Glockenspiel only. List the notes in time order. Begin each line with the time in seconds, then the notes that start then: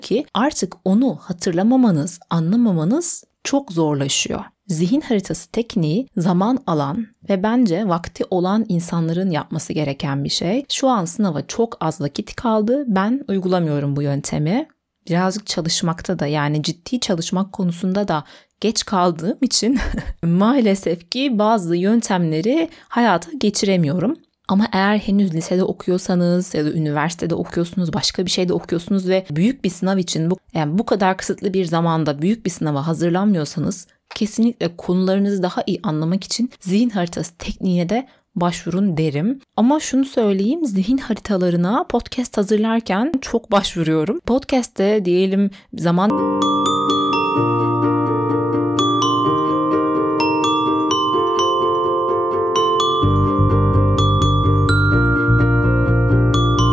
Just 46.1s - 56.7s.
Already playing: A#5
46.42 D6
46.66 D#6
46.90 D6
47.13 A#5
48.79 D6
49.02 C6
50.20 A#5
50.44 D6
50.91 C6
51.39 C6
52.56 C6
52.80 D6
53.98 D6
54.22 D6
54.69 F6
56.34 D6
56.59 C6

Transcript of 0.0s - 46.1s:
ki artık onu hatırlamamanız, anlamamanız çok zorlaşıyor. Zihin haritası tekniği zaman alan ve bence vakti olan insanların yapması gereken bir şey. Şu an sınava çok az vakit kaldı. Ben uygulamıyorum bu yöntemi. Birazcık çalışmakta da yani ciddi çalışmak konusunda da geç kaldığım için maalesef ki bazı yöntemleri hayata geçiremiyorum. Ama eğer henüz lisede okuyorsanız ya da üniversitede okuyorsunuz, başka bir şeyde okuyorsunuz ve büyük bir sınav için bu yani bu kadar kısıtlı bir zamanda büyük bir sınava hazırlanmıyorsanız kesinlikle konularınızı daha iyi anlamak için zihin haritası tekniğine de başvurun derim. Ama şunu söyleyeyim zihin haritalarına podcast hazırlarken çok başvuruyorum. Podcast'te diyelim zaman